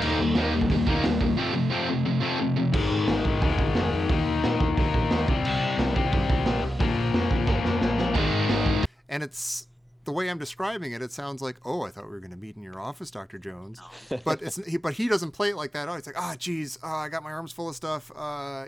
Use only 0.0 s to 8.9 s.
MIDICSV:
0, 0, Header, 1, 5, 480
1, 0, Start_track
1, 0, Tempo, 338983
1, 27, Time_signature, 4, 2, 24, 8
1, 12539, End_track
2, 0, Start_track
2, 0, Title_t, "Distorted electric guitar"
2, 0, Program_c, 0, 30
2, 20, Note_on_c, 0, 51, 90
2, 37, Note_on_c, 0, 55, 96
2, 40, Note_on_c, 0, 58, 116
2, 250, Note_off_c, 0, 51, 0
2, 258, Note_off_c, 0, 55, 0
2, 260, Note_off_c, 0, 58, 0
2, 278, Note_on_c, 0, 51, 76
2, 283, Note_on_c, 0, 55, 83
2, 490, Note_off_c, 0, 51, 0
2, 492, Note_off_c, 0, 55, 0
2, 506, Note_on_c, 0, 51, 84
2, 525, Note_on_c, 0, 55, 98
2, 532, Note_on_c, 0, 58, 107
2, 734, Note_off_c, 0, 51, 0
2, 743, Note_off_c, 0, 55, 0
2, 747, Note_off_c, 0, 58, 0
2, 765, Note_on_c, 0, 51, 75
2, 771, Note_on_c, 0, 55, 93
2, 974, Note_off_c, 0, 51, 0
2, 976, Note_off_c, 0, 55, 0
2, 1009, Note_on_c, 0, 55, 101
2, 1014, Note_on_c, 0, 51, 87
2, 1204, Note_off_c, 0, 51, 0
2, 1211, Note_off_c, 0, 55, 0
2, 1221, Note_on_c, 0, 51, 83
2, 1228, Note_on_c, 0, 55, 89
2, 1234, Note_on_c, 0, 58, 93
2, 1446, Note_off_c, 0, 51, 0
2, 1456, Note_off_c, 0, 55, 0
2, 1459, Note_off_c, 0, 58, 0
2, 1463, Note_on_c, 0, 51, 87
2, 1479, Note_on_c, 0, 55, 85
2, 1683, Note_off_c, 0, 51, 0
2, 1692, Note_off_c, 0, 55, 0
2, 1711, Note_on_c, 0, 55, 77
2, 1712, Note_on_c, 0, 51, 70
2, 1928, Note_off_c, 0, 55, 0
2, 1929, Note_off_c, 0, 51, 0
2, 1940, Note_on_c, 0, 53, 94
2, 1952, Note_on_c, 0, 57, 96
2, 1960, Note_on_c, 0, 60, 116
2, 2163, Note_off_c, 0, 53, 0
2, 2166, Note_off_c, 0, 57, 0
2, 2180, Note_on_c, 0, 53, 71
2, 2182, Note_off_c, 0, 60, 0
2, 2183, Note_on_c, 0, 57, 87
2, 2390, Note_off_c, 0, 53, 0
2, 2404, Note_off_c, 0, 57, 0
2, 2407, Note_on_c, 0, 53, 88
2, 2422, Note_on_c, 0, 57, 99
2, 2437, Note_on_c, 0, 60, 107
2, 2646, Note_off_c, 0, 53, 0
2, 2654, Note_off_c, 0, 57, 0
2, 2661, Note_off_c, 0, 60, 0
2, 2671, Note_on_c, 0, 53, 74
2, 2675, Note_on_c, 0, 57, 84
2, 2888, Note_off_c, 0, 53, 0
2, 2891, Note_off_c, 0, 57, 0
2, 2908, Note_on_c, 0, 53, 86
2, 2908, Note_on_c, 0, 57, 99
2, 3106, Note_off_c, 0, 53, 0
2, 3118, Note_off_c, 0, 57, 0
2, 3123, Note_on_c, 0, 53, 89
2, 3135, Note_on_c, 0, 57, 89
2, 3145, Note_on_c, 0, 60, 98
2, 3357, Note_off_c, 0, 53, 0
2, 3359, Note_off_c, 0, 57, 0
2, 3374, Note_on_c, 0, 53, 77
2, 3375, Note_off_c, 0, 60, 0
2, 3376, Note_on_c, 0, 57, 93
2, 3601, Note_off_c, 0, 53, 0
2, 3601, Note_off_c, 0, 57, 0
2, 3627, Note_on_c, 0, 53, 78
2, 3634, Note_on_c, 0, 57, 82
2, 3847, Note_off_c, 0, 53, 0
2, 3851, Note_off_c, 0, 57, 0
2, 11523, Note_on_c, 0, 44, 104
2, 11536, Note_on_c, 0, 51, 100
2, 11549, Note_on_c, 0, 56, 112
2, 11565, Note_on_c, 0, 60, 92
2, 11576, Note_on_c, 0, 63, 102
2, 12539, Note_off_c, 0, 44, 0
2, 12539, Note_off_c, 0, 51, 0
2, 12539, Note_off_c, 0, 56, 0
2, 12539, Note_off_c, 0, 60, 0
2, 12539, Note_off_c, 0, 63, 0
2, 12539, End_track
3, 0, Start_track
3, 0, Title_t, "Distorted electric guitar"
3, 0, Program_c, 1, 30
3, 40, Note_on_c, 1, 51, 87
3, 42, Note_on_c, 1, 58, 97
3, 55, Note_on_c, 1, 63, 101
3, 260, Note_off_c, 1, 51, 0
3, 261, Note_off_c, 1, 58, 0
3, 267, Note_off_c, 1, 63, 0
3, 286, Note_on_c, 1, 51, 75
3, 290, Note_on_c, 1, 58, 88
3, 494, Note_off_c, 1, 51, 0
3, 496, Note_off_c, 1, 58, 0
3, 528, Note_on_c, 1, 51, 84
3, 531, Note_on_c, 1, 58, 99
3, 542, Note_on_c, 1, 63, 107
3, 739, Note_off_c, 1, 51, 0
3, 746, Note_off_c, 1, 58, 0
3, 751, Note_off_c, 1, 63, 0
3, 756, Note_on_c, 1, 51, 83
3, 761, Note_on_c, 1, 58, 85
3, 969, Note_off_c, 1, 51, 0
3, 972, Note_off_c, 1, 58, 0
3, 994, Note_on_c, 1, 51, 86
3, 1009, Note_on_c, 1, 58, 97
3, 1208, Note_off_c, 1, 51, 0
3, 1216, Note_off_c, 1, 58, 0
3, 1248, Note_on_c, 1, 51, 100
3, 1260, Note_on_c, 1, 58, 102
3, 1275, Note_on_c, 1, 63, 111
3, 1466, Note_off_c, 1, 51, 0
3, 1471, Note_off_c, 1, 58, 0
3, 1479, Note_off_c, 1, 63, 0
3, 1497, Note_on_c, 1, 51, 83
3, 1508, Note_on_c, 1, 58, 86
3, 1697, Note_off_c, 1, 51, 0
3, 1706, Note_off_c, 1, 58, 0
3, 1714, Note_on_c, 1, 51, 71
3, 1723, Note_on_c, 1, 58, 76
3, 1929, Note_off_c, 1, 51, 0
3, 1934, Note_off_c, 1, 58, 0
3, 1942, Note_on_c, 1, 41, 92
3, 1948, Note_on_c, 1, 48, 97
3, 1955, Note_on_c, 1, 53, 94
3, 2159, Note_off_c, 1, 41, 0
3, 2160, Note_off_c, 1, 48, 0
3, 2176, Note_on_c, 1, 41, 71
3, 2177, Note_on_c, 1, 48, 83
3, 2180, Note_off_c, 1, 53, 0
3, 2401, Note_off_c, 1, 41, 0
3, 2401, Note_off_c, 1, 48, 0
3, 2427, Note_on_c, 1, 41, 99
3, 2430, Note_on_c, 1, 48, 95
3, 2443, Note_on_c, 1, 53, 105
3, 2656, Note_off_c, 1, 41, 0
3, 2658, Note_off_c, 1, 48, 0
3, 2664, Note_off_c, 1, 53, 0
3, 2671, Note_on_c, 1, 41, 84
3, 2682, Note_on_c, 1, 48, 90
3, 2889, Note_off_c, 1, 41, 0
3, 2894, Note_off_c, 1, 48, 0
3, 2904, Note_on_c, 1, 41, 79
3, 2912, Note_on_c, 1, 48, 85
3, 3125, Note_off_c, 1, 41, 0
3, 3129, Note_off_c, 1, 48, 0
3, 3141, Note_on_c, 1, 41, 90
3, 3151, Note_on_c, 1, 48, 106
3, 3159, Note_on_c, 1, 53, 114
3, 3373, Note_off_c, 1, 41, 0
3, 3378, Note_off_c, 1, 48, 0
3, 3382, Note_off_c, 1, 53, 0
3, 3414, Note_on_c, 1, 41, 83
3, 3418, Note_on_c, 1, 48, 94
3, 3620, Note_off_c, 1, 41, 0
3, 3622, Note_off_c, 1, 48, 0
3, 3645, Note_on_c, 1, 41, 76
3, 3649, Note_on_c, 1, 48, 86
3, 3854, Note_off_c, 1, 41, 0
3, 3858, Note_off_c, 1, 48, 0
3, 3859, Note_on_c, 1, 44, 93
3, 3892, Note_on_c, 1, 51, 102
3, 3904, Note_on_c, 1, 56, 95
3, 4813, Note_off_c, 1, 44, 0
3, 4829, Note_off_c, 1, 51, 0
3, 4835, Note_off_c, 1, 56, 0
3, 4836, Note_on_c, 1, 44, 87
3, 4860, Note_on_c, 1, 51, 87
3, 4874, Note_on_c, 1, 56, 94
3, 5781, Note_off_c, 1, 44, 0
3, 5789, Note_off_c, 1, 51, 0
3, 5800, Note_off_c, 1, 56, 0
3, 5806, Note_on_c, 1, 51, 85
3, 5828, Note_on_c, 1, 58, 93
3, 5848, Note_on_c, 1, 63, 99
3, 6736, Note_off_c, 1, 51, 0
3, 6753, Note_on_c, 1, 51, 90
3, 6757, Note_off_c, 1, 58, 0
3, 6773, Note_on_c, 1, 58, 84
3, 6790, Note_off_c, 1, 63, 0
3, 6796, Note_on_c, 1, 63, 85
3, 7458, Note_off_c, 1, 51, 0
3, 7469, Note_off_c, 1, 58, 0
3, 7479, Note_on_c, 1, 48, 96
3, 7480, Note_off_c, 1, 63, 0
3, 7502, Note_on_c, 1, 55, 99
3, 7527, Note_on_c, 1, 60, 113
3, 8410, Note_off_c, 1, 60, 0
3, 8422, Note_off_c, 1, 48, 0
3, 8427, Note_on_c, 1, 60, 103
3, 8433, Note_off_c, 1, 55, 0
3, 8452, Note_on_c, 1, 55, 83
3, 8468, Note_on_c, 1, 48, 76
3, 9375, Note_off_c, 1, 60, 0
3, 9387, Note_off_c, 1, 55, 0
3, 9395, Note_off_c, 1, 48, 0
3, 9619, Note_on_c, 1, 46, 96
3, 9635, Note_on_c, 1, 53, 101
3, 9656, Note_on_c, 1, 58, 102
3, 10555, Note_off_c, 1, 46, 0
3, 10572, Note_on_c, 1, 46, 81
3, 10573, Note_off_c, 1, 53, 0
3, 10589, Note_off_c, 1, 58, 0
3, 10590, Note_on_c, 1, 53, 90
3, 10609, Note_on_c, 1, 58, 101
3, 11527, Note_off_c, 1, 46, 0
3, 11536, Note_off_c, 1, 53, 0
3, 11537, Note_on_c, 1, 44, 86
3, 11545, Note_off_c, 1, 58, 0
3, 11568, Note_on_c, 1, 51, 92
3, 11589, Note_on_c, 1, 56, 95
3, 12467, Note_off_c, 1, 44, 0
3, 12484, Note_on_c, 1, 44, 79
3, 12495, Note_off_c, 1, 51, 0
3, 12515, Note_off_c, 1, 56, 0
3, 12539, Note_off_c, 1, 44, 0
3, 12539, End_track
4, 0, Start_track
4, 0, Title_t, "Picked electric bass"
4, 0, Program_c, 2, 34
4, 44, Note_on_c, 2, 39, 91
4, 204, Note_off_c, 2, 39, 0
4, 275, Note_on_c, 2, 39, 93
4, 438, Note_off_c, 2, 39, 0
4, 512, Note_on_c, 2, 39, 96
4, 842, Note_off_c, 2, 39, 0
4, 992, Note_on_c, 2, 39, 93
4, 1157, Note_off_c, 2, 39, 0
4, 1232, Note_on_c, 2, 39, 93
4, 1397, Note_off_c, 2, 39, 0
4, 1480, Note_on_c, 2, 39, 93
4, 1642, Note_off_c, 2, 39, 0
4, 1707, Note_on_c, 2, 39, 104
4, 1874, Note_off_c, 2, 39, 0
4, 3875, Note_on_c, 2, 32, 93
4, 4040, Note_off_c, 2, 32, 0
4, 4121, Note_on_c, 2, 44, 95
4, 4285, Note_off_c, 2, 44, 0
4, 4352, Note_on_c, 2, 32, 101
4, 4518, Note_off_c, 2, 32, 0
4, 4598, Note_on_c, 2, 44, 89
4, 4763, Note_off_c, 2, 44, 0
4, 4852, Note_on_c, 2, 39, 98
4, 5012, Note_off_c, 2, 39, 0
4, 5081, Note_on_c, 2, 32, 94
4, 5245, Note_off_c, 2, 32, 0
4, 5334, Note_on_c, 2, 29, 100
4, 5493, Note_off_c, 2, 29, 0
4, 5567, Note_on_c, 2, 41, 100
4, 5728, Note_off_c, 2, 41, 0
4, 5802, Note_on_c, 2, 39, 97
4, 5965, Note_off_c, 2, 39, 0
4, 6051, Note_on_c, 2, 39, 93
4, 6211, Note_off_c, 2, 39, 0
4, 6293, Note_on_c, 2, 46, 101
4, 6452, Note_off_c, 2, 46, 0
4, 6523, Note_on_c, 2, 39, 88
4, 6686, Note_off_c, 2, 39, 0
4, 6765, Note_on_c, 2, 36, 100
4, 6927, Note_off_c, 2, 36, 0
4, 6997, Note_on_c, 2, 46, 94
4, 7162, Note_off_c, 2, 46, 0
4, 7252, Note_on_c, 2, 39, 102
4, 7411, Note_off_c, 2, 39, 0
4, 7483, Note_on_c, 2, 36, 107
4, 7645, Note_off_c, 2, 36, 0
4, 7707, Note_on_c, 2, 36, 104
4, 7875, Note_off_c, 2, 36, 0
4, 7934, Note_on_c, 2, 48, 99
4, 8106, Note_off_c, 2, 48, 0
4, 8179, Note_on_c, 2, 36, 93
4, 8349, Note_off_c, 2, 36, 0
4, 8442, Note_on_c, 2, 48, 88
4, 8604, Note_off_c, 2, 48, 0
4, 8673, Note_on_c, 2, 43, 102
4, 8839, Note_off_c, 2, 43, 0
4, 8915, Note_on_c, 2, 36, 94
4, 9080, Note_off_c, 2, 36, 0
4, 9149, Note_on_c, 2, 34, 99
4, 9316, Note_off_c, 2, 34, 0
4, 9386, Note_on_c, 2, 36, 104
4, 9554, Note_off_c, 2, 36, 0
4, 9634, Note_on_c, 2, 34, 97
4, 9799, Note_off_c, 2, 34, 0
4, 9861, Note_on_c, 2, 34, 93
4, 10030, Note_off_c, 2, 34, 0
4, 10104, Note_on_c, 2, 41, 97
4, 10272, Note_off_c, 2, 41, 0
4, 10349, Note_on_c, 2, 34, 90
4, 10515, Note_off_c, 2, 34, 0
4, 10594, Note_on_c, 2, 32, 92
4, 10758, Note_off_c, 2, 32, 0
4, 10827, Note_on_c, 2, 41, 90
4, 10994, Note_off_c, 2, 41, 0
4, 11065, Note_on_c, 2, 34, 97
4, 11232, Note_off_c, 2, 34, 0
4, 11300, Note_on_c, 2, 34, 104
4, 11469, Note_off_c, 2, 34, 0
4, 11546, Note_on_c, 2, 32, 91
4, 11713, Note_off_c, 2, 32, 0
4, 11800, Note_on_c, 2, 44, 90
4, 11962, Note_off_c, 2, 44, 0
4, 12029, Note_on_c, 2, 32, 99
4, 12195, Note_off_c, 2, 32, 0
4, 12263, Note_on_c, 2, 44, 85
4, 12431, Note_off_c, 2, 44, 0
4, 12539, End_track
5, 0, Start_track
5, 0, Title_t, "Drums"
5, 21, Note_on_c, 9, 49, 99
5, 163, Note_off_c, 9, 49, 0
5, 492, Note_on_c, 9, 46, 60
5, 498, Note_on_c, 9, 38, 113
5, 634, Note_off_c, 9, 46, 0
5, 639, Note_off_c, 9, 38, 0
5, 867, Note_on_c, 9, 36, 87
5, 987, Note_on_c, 9, 46, 68
5, 989, Note_off_c, 9, 36, 0
5, 989, Note_on_c, 9, 36, 97
5, 1129, Note_off_c, 9, 46, 0
5, 1131, Note_off_c, 9, 36, 0
5, 1228, Note_on_c, 9, 36, 91
5, 1369, Note_off_c, 9, 36, 0
5, 1463, Note_on_c, 9, 46, 66
5, 1469, Note_on_c, 9, 38, 121
5, 1605, Note_off_c, 9, 46, 0
5, 1611, Note_off_c, 9, 38, 0
5, 1708, Note_on_c, 9, 36, 87
5, 1849, Note_off_c, 9, 36, 0
5, 3872, Note_on_c, 9, 49, 126
5, 3877, Note_on_c, 9, 36, 119
5, 4014, Note_off_c, 9, 49, 0
5, 4018, Note_off_c, 9, 36, 0
5, 4352, Note_on_c, 9, 46, 69
5, 4358, Note_on_c, 9, 38, 115
5, 4494, Note_off_c, 9, 46, 0
5, 4499, Note_off_c, 9, 38, 0
5, 4603, Note_on_c, 9, 36, 95
5, 4744, Note_off_c, 9, 36, 0
5, 4842, Note_on_c, 9, 36, 117
5, 4850, Note_on_c, 9, 46, 72
5, 4984, Note_off_c, 9, 36, 0
5, 4991, Note_off_c, 9, 46, 0
5, 5079, Note_on_c, 9, 36, 93
5, 5220, Note_off_c, 9, 36, 0
5, 5308, Note_on_c, 9, 46, 74
5, 5313, Note_on_c, 9, 38, 123
5, 5449, Note_off_c, 9, 46, 0
5, 5455, Note_off_c, 9, 38, 0
5, 5794, Note_on_c, 9, 46, 67
5, 5799, Note_on_c, 9, 36, 111
5, 5936, Note_off_c, 9, 46, 0
5, 5941, Note_off_c, 9, 36, 0
5, 6281, Note_on_c, 9, 46, 70
5, 6286, Note_on_c, 9, 38, 124
5, 6422, Note_off_c, 9, 46, 0
5, 6428, Note_off_c, 9, 38, 0
5, 6521, Note_on_c, 9, 36, 95
5, 6663, Note_off_c, 9, 36, 0
5, 6762, Note_on_c, 9, 36, 111
5, 6766, Note_on_c, 9, 46, 65
5, 6904, Note_off_c, 9, 36, 0
5, 6908, Note_off_c, 9, 46, 0
5, 6999, Note_on_c, 9, 36, 96
5, 7141, Note_off_c, 9, 36, 0
5, 7229, Note_on_c, 9, 46, 67
5, 7235, Note_on_c, 9, 38, 120
5, 7371, Note_off_c, 9, 46, 0
5, 7377, Note_off_c, 9, 38, 0
5, 7481, Note_on_c, 9, 36, 103
5, 7622, Note_off_c, 9, 36, 0
5, 7716, Note_on_c, 9, 57, 108
5, 7858, Note_off_c, 9, 57, 0
5, 8193, Note_on_c, 9, 46, 72
5, 8198, Note_on_c, 9, 38, 120
5, 8334, Note_off_c, 9, 46, 0
5, 8340, Note_off_c, 9, 38, 0
5, 8440, Note_on_c, 9, 36, 99
5, 8581, Note_off_c, 9, 36, 0
5, 8667, Note_on_c, 9, 46, 73
5, 8677, Note_on_c, 9, 36, 120
5, 8809, Note_off_c, 9, 46, 0
5, 8818, Note_off_c, 9, 36, 0
5, 8914, Note_on_c, 9, 36, 97
5, 9055, Note_off_c, 9, 36, 0
5, 9141, Note_on_c, 9, 46, 75
5, 9147, Note_on_c, 9, 38, 118
5, 9283, Note_off_c, 9, 46, 0
5, 9288, Note_off_c, 9, 38, 0
5, 9630, Note_on_c, 9, 46, 69
5, 9633, Note_on_c, 9, 36, 117
5, 9772, Note_off_c, 9, 46, 0
5, 9775, Note_off_c, 9, 36, 0
5, 10107, Note_on_c, 9, 46, 73
5, 10112, Note_on_c, 9, 38, 123
5, 10248, Note_off_c, 9, 46, 0
5, 10254, Note_off_c, 9, 38, 0
5, 10347, Note_on_c, 9, 36, 93
5, 10488, Note_off_c, 9, 36, 0
5, 10583, Note_on_c, 9, 36, 118
5, 10584, Note_on_c, 9, 38, 72
5, 10725, Note_off_c, 9, 36, 0
5, 10725, Note_off_c, 9, 38, 0
5, 10833, Note_on_c, 9, 38, 75
5, 10975, Note_off_c, 9, 38, 0
5, 11066, Note_on_c, 9, 38, 103
5, 11208, Note_off_c, 9, 38, 0
5, 11305, Note_on_c, 9, 38, 104
5, 11447, Note_off_c, 9, 38, 0
5, 11543, Note_on_c, 9, 36, 111
5, 11547, Note_on_c, 9, 57, 105
5, 11684, Note_off_c, 9, 36, 0
5, 11689, Note_off_c, 9, 57, 0
5, 12023, Note_on_c, 9, 46, 66
5, 12029, Note_on_c, 9, 38, 121
5, 12165, Note_off_c, 9, 46, 0
5, 12170, Note_off_c, 9, 38, 0
5, 12263, Note_on_c, 9, 36, 89
5, 12405, Note_off_c, 9, 36, 0
5, 12539, End_track
0, 0, End_of_file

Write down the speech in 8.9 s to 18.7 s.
and it's the way I'm describing it, it sounds like, oh, I thought we were going to meet in your office, Doctor Jones. But it's he, but he doesn't play it like that. Oh, he's like, ah, geez, oh, I got my arms full of stuff. Uh,